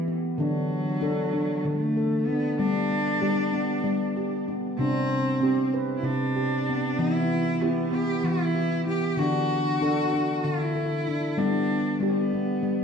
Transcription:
Already playing: cello E3, handpan E3
0.08 handpan B3
0.38 handpan D3 D4, cello F#3
1.01 handpan D4 A4
1.33 handpan D4
1.65 handpan D3, cello A3
1.97 handpan A4
2.26 cello B3, handpan D4
2.58 handpan G3 B3, cello D4
3.22 handpan G3 G4
3.53 handpan B3
3.84 handpan G3
4.17 handpan G4
4.48 handpan B3
4.79 handpan C3 D4, cello C4
5.41 handpan C4 G4
5.74 handpan B4
5.97 cello E4
6.03 handpan C3, cello D4
6.36 handpan G4
6.69 handpan B3
6.99 handpan E3 B3, cello E4
7.62 cello B3, handpan E4 G4
7.92 handpan B3, cello G4
8.24 handpan E3, cello E4
8.55 handpan G4
8.86 handpan B3, cello G4
9.17 handpan D3 D4, cello F#4
9.81 handpan D4 A4
10.13 handpan D4
10.44 handpan D3, cello E4
10.76 handpan A4
11.08 handpan D4
11.37 handpan G3 B3, cello D4
12.00 handpan G3 G4, cello B3
12.34 handpan B3
12.63 handpan G3

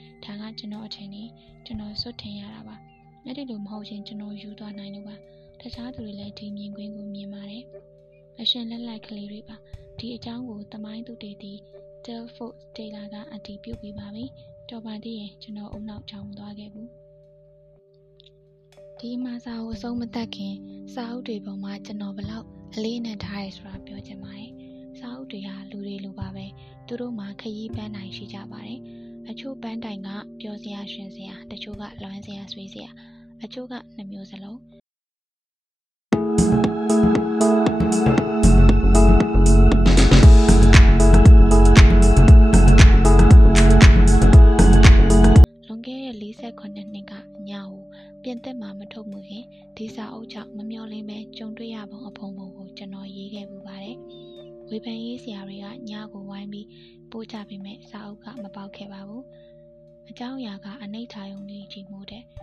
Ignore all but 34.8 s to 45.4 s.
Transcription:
36.12 tine electric piano A3 E4 G#4, string machine A3 F#5 G#5 E6, kick
36.38 open hi-hat, high conga
36.52 low conga
36.64 kick
36.89 tine electric piano A3 E4 G#4, open hi-hat
37.03 high conga
37.15 kick
37.40 tine electric piano A3 E4 G#4, open hi-hat
37.66 kick
37.80 high conga
37.92 open hi-hat
38.06 low conga
38.17 tine electric piano A3 E4 G#4, kick
38.43 analog synth bass F#1, open hi-hat, high conga
38.58 low conga
38.69 kick
38.83 analog synth bass F#1
38.94 tine electric piano A3 E4 G#4, open hi-hat
39.09 high conga
39.20 kick
39.34 analog synth bass F#1
39.46 open hi-hat
39.72 analog synth bass F#1, kick
39.86 snare, high conga
39.97 snare, open hi-hat
40.11 analog synth bass F#1, snare, low conga
40.22 tine electric piano A3 E4 G#4, string machine A3 F#5 G#5 E6, kick, closed hi-hat, crash
40.49 analog synth bass F#1, cross-stick, open hi-hat, high conga
40.62 closed hi-hat, low conga
40.74 kick, clap, closed hi-hat
40.88 analog synth bass F#1
41.00 tine electric piano A3 E4 G#4, open hi-hat
41.13 cross-stick, closed hi-hat, high conga
41.25 kick, closed hi-hat
41.40 analog synth bass F#1
41.51 tine electric piano A3 E4 G#4, open hi-hat
41.65 closed hi-hat
41.77 analog synth bass F#1, kick, clap, closed hi-hat
41.90 high conga
42.02 open hi-hat
42.17 analog synth bass F#1, closed hi-hat, low conga
42.28 tine electric piano A3 E4 G#4, kick, closed hi-hat
42.53 analog synth bass F#1, cross-stick, open hi-hat, high conga
42.67 closed hi-hat, low conga
42.79 kick, clap, closed hi-hat
42.93 analog synth bass F#1
43.04 tine electric piano A3 E4 G#4, open hi-hat
43.19 cross-stick, closed hi-hat, high conga
43.31 kick, closed hi-hat
43.45 analog synth bass F#1
43.56 clap, open hi-hat
43.70 closed hi-hat
43.82 analog synth bass F#1, kick, clap, closed hi-hat
43.96 high conga
44.07 open hi-hat
44.22 analog synth bass F#1, closed hi-hat, low conga
44.33 tine electric piano A3 E4 G#4, string machine F#6, kick, closed hi-hat
44.59 analog synth bass F#1, cross-stick, open hi-hat, high conga
44.73 closed hi-hat, low conga
44.84 kick, clap, closed hi-hat
44.99 analog synth bass F#1
45.10 tine electric piano A3 E4 G#4, open hi-hat
45.24 cross-stick, closed hi-hat, high conga
45.36 kick, closed hi-hat

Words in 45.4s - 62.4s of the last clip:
လွန်ခဲ့တဲ့48နှစ်က ညကိုပြင်သစ်မှာမထုတ်မှုခင်ဒီစာအုပ်ကြောင့်မမျော်လင့်ပဲကြုံတွေ့ရပုံအဖုံပုံကိုကျွန်တော်ရေးခဲ့ပူပါတယ်။ဝေဖန်ရေးဆရာတွေကညကိုဝိုင်းပြီးပို့ချပေးမဲ့စာအုပ်ကမပေါက်ခဲ့ပါဘူး။အကြောင်းအရာကအနိဋ္ဌာယုံကြီးကြီးမို့တဲ့